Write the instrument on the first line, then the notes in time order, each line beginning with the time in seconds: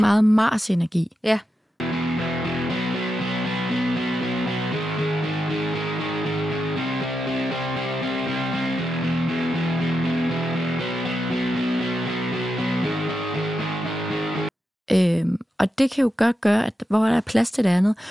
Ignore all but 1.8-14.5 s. overdriven electric guitar
Already playing: E2 B2 E3
1.92 E2 B2 E3
2.18 E2 B2 E3
2.44 E2 B2 E3
2.69 B2 F#3 B3
2.94 B2 F#3 B3
3.19 B2 F#3 B3
3.45 B2 F#3 B3
3.70 B2 F#3 B3
3.96 B2 F#3 B3
4.21 B2 F#3 B3
4.46 B2 F#3 B3
4.72 G#2 D#3 G#3
4.97 G#2 D#3 G#3
5.23 G#2 D#3 G#3
5.49 G#2 D#3 G#3
5.74 G#2 D#3 G#3
5.99 G#2 D#3 G#3
6.25 G#2 D#3 G#3
6.51 G#2 D#3 G#3
6.76 C3 G3 C4
7.01 C3 G3 C4
7.26 C3 G3 C4
7.50 C3 G3 C4
7.76 C3 G3 C4
8.02 C3 G3 C4
8.26 C3 G3 C4
8.53 C3 G3 C4
8.77 E2 B2 E3
9.03 E2 B2 E3
9.28 E2 B2 E3
9.54 E2 B2 E3
9.79 E2 B2 E3
10.04 E2 B2 E3
10.30 E2 B2 E3
10.55 E2 B2 E3
10.79 B2 F#3 B3
11.05 B2 F#3 B3
11.30 B2 F#3 B3
11.56 B2 F#3 B3
11.80 B2 F#3 B3
12.07 B2 F#3 B3
12.33 B2 F#3 B3
12.58 B2 F#3 B3
12.83 G#2 D#3 G#3
13.08 G#2 D#3 G#3
13.34 G#2 D#3 G#3
13.58 G#2 D#3 G#3
13.84 G#2 D#3 G#3
14.09 G#2 D#3 G#3
14.35 G#2 D#3 G#3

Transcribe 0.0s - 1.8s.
meget Mars-energi. Ja.